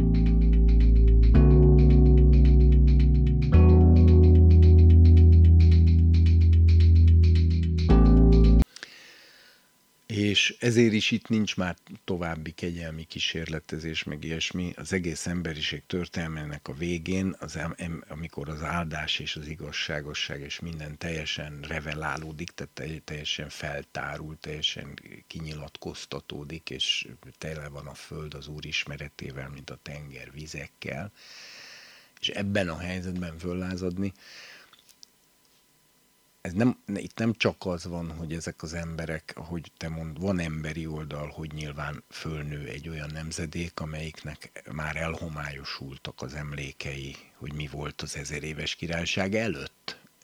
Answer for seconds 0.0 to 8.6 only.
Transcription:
Already playing: A1 E3 A3 B3 C#4 G4
0.14 closed hi-hat, tambourine
0.26 closed hi-hat, tambourine
0.41 closed hi-hat, tambourine
0.53 closed hi-hat
0.68 closed hi-hat, tambourine
0.80 closed hi-hat, tambourine
0.96 closed hi-hat, tambourine
1.08 closed hi-hat
1.23 closed hi-hat, tambourine
1.34 B1 D3 A3 B3 C#4 F#4, closed hi-hat, tambourine
1.50 closed hi-hat, tambourine
1.63 closed hi-hat
1.78 closed hi-hat, tambourine
1.90 closed hi-hat, tambourine
2.05 closed hi-hat, tambourine
2.17 closed hi-hat
2.33 closed hi-hat, tambourine
2.45 closed hi-hat, tambourine
2.60 closed hi-hat, tambourine
2.72 closed hi-hat
2.87 closed hi-hat, tambourine
3.00 closed hi-hat, tambourine
3.14 closed hi-hat, tambourine
3.27 closed hi-hat
3.42 closed hi-hat, tambourine
3.52 E2 E3 G3 B3 D4 F#4, closed hi-hat, tambourine
3.68 closed hi-hat, tambourine
3.81 closed hi-hat
3.96 closed hi-hat, tambourine
4.08 closed hi-hat, tambourine
4.23 closed hi-hat, tambourine
4.35 closed hi-hat
4.50 closed hi-hat, tambourine
4.62 closed hi-hat, tambourine
4.78 closed hi-hat, tambourine
4.90 closed hi-hat
5.05 closed hi-hat, tambourine
5.17 closed hi-hat, tambourine
5.32 closed hi-hat, tambourine
5.45 closed hi-hat
5.60 closed hi-hat, tambourine
5.71 closed hi-hat, tambourine
5.87 closed hi-hat, tambourine
5.99 closed hi-hat
6.14 closed hi-hat, tambourine
6.26 closed hi-hat, tambourine
6.41 closed hi-hat, tambourine
6.53 closed hi-hat
6.68 closed hi-hat, tambourine
6.80 closed hi-hat, tambourine
6.95 closed hi-hat, tambourine
7.08 closed hi-hat
7.23 closed hi-hat, tambourine
7.35 closed hi-hat, tambourine
7.50 closed hi-hat, tambourine
7.63 closed hi-hat
7.78 closed hi-hat, tambourine
7.89 A1 E3 A3 B3 C#4 G4, closed hi-hat, tambourine
8.05 closed hi-hat, tambourine
8.17 closed hi-hat
8.32 closed hi-hat, tambourine
8.44 closed hi-hat, tambourine
8.59 closed hi-hat

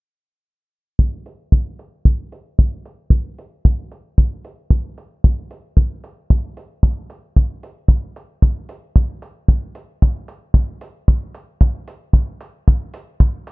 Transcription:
0.99 kick
1.26 open hi-hat
1.52 kick
1.79 open hi-hat
2.05 kick
2.32 open hi-hat
2.59 kick
2.85 open hi-hat
3.10 kick
3.38 open hi-hat
3.65 kick
3.92 open hi-hat
4.18 kick
4.45 open hi-hat
4.70 kick
4.98 open hi-hat
5.24 kick
5.51 open hi-hat
5.77 kick
6.04 open hi-hat
6.30 kick
6.57 open hi-hat
6.83 kick
7.10 open hi-hat
7.36 kick
7.63 open hi-hat
7.88 kick
8.16 open hi-hat
8.42 kick
8.69 open hi-hat
8.96 kick
9.22 open hi-hat
9.48 kick
9.75 open hi-hat
10.02 kick
10.28 open hi-hat
10.54 kick
10.81 open hi-hat
11.08 kick
11.34 open hi-hat
11.61 kick
11.88 open hi-hat
12.13 kick
12.41 open hi-hat
12.68 kick
12.94 open hi-hat
13.20 kick
13.47 open hi-hat

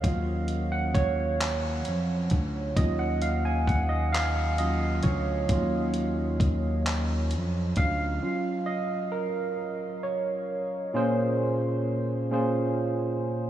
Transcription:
Already playing: F5
0.04 D#2 F#3 C#4 F4, kick, closed hi-hat
0.48 closed hi-hat
0.72 F#5
0.94 C#5, kick, closed hi-hat
1.41 clap, closed hi-hat
1.85 F2, closed hi-hat
2.30 D2, kick, closed hi-hat
2.76 D#2 F#3 C#4 F4 D#5, kick, closed hi-hat
2.99 F#5
3.22 F5, closed hi-hat
3.45 G#5
3.67 F#5, kick, closed hi-hat
3.89 D#5
4.12 F5, clap, closed hi-hat
4.58 F#3 C#4 F4 D#5, closed hi-hat
5.03 D2 C#5, kick, closed hi-hat
5.49 D#2 F#3 C#4 F4, kick, closed hi-hat
5.94 closed hi-hat
6.40 kick, closed hi-hat
6.86 clap, closed hi-hat
7.31 F2, closed hi-hat
7.76 D2 F5, kick, closed hi-hat
8.22 F#3 C#4 F4
8.66 D#5
9.12 A#4
10.03 C#5
10.93 A#2 C#4 F4 G#4 C5
12.31 A#2 C#4 F4 G#4 C5

